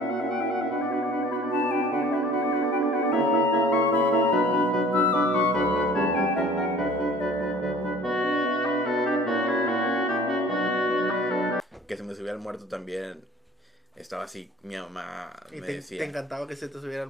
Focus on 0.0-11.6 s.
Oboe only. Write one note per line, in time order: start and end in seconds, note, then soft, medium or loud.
0.00 0.11 E5 soft
0.10 0.21 F#5 soft
0.19 0.29 E5 soft
0.30 0.42 F#5 soft
0.40 0.52 E5 soft
0.50 0.62 F#5 soft
0.61 0.70 E5 soft
0.71 0.83 B4 soft
0.81 0.93 D5 soft
0.92 1.04 B4 soft
1.02 1.11 D5 soft
1.12 1.24 B4 medium
1.23 1.34 D5 soft
1.32 1.44 B4 soft
1.42 1.52 D5 soft
1.52 1.64 B4 soft
1.62 1.74 D5 soft
1.72 1.84 B4 soft
1.82 1.91 D5 soft
1.92 2.04 B4 medium
2.03 2.14 D5 soft
2.13 2.24 B4 medium
2.23 2.32 D5 soft
2.32 2.44 B4 medium
2.42 2.54 D5 medium
2.53 2.64 B4 medium
2.62 2.71 D5 medium
2.72 2.84 B4 medium
2.82 2.94 D5 soft
2.93 3.04 B4 medium
3.03 3.12 D5 medium
3.12 3.21 E5 medium
3.33 3.42 E5 medium
3.53 3.62 E5 medium
3.72 3.81 E5 medium
3.92 4.01 E5 medium
4.13 4.22 E5 medium
4.32 4.42 B4 medium
4.52 4.62 B4 medium
4.73 4.82 B4 medium
4.94 5.03 B4 medium
5.14 5.23 B4 medium
5.34 5.43 B4 medium
5.54 5.63 B4 medium
5.75 5.84 B4 medium
5.95 6.04 C#5 medium
6.15 6.25 C#5 medium
6.36 6.46 A#4 medium
6.57 6.66 A#4 medium
6.78 6.88 B4 medium
6.99 7.09 B4 medium
7.20 7.30 B4 soft
7.41 7.51 B4 soft
7.62 7.71 B4 soft
7.84 7.93 B4 soft
8.04 8.67 F#4 medium
8.65 8.87 B4 medium
8.86 9.05 A4 medium
9.06 9.15 G4 medium
9.27 9.49 F#4 medium
9.48 9.69 E4 medium
9.67 10.08 F#4 medium
10.08 10.17 G4 medium
10.28 10.38 F#4 medium
10.49 11.12 F#4 medium
11.10 11.32 B4 medium
11.31 11.51 A4 medium
11.51 11.60 G4 medium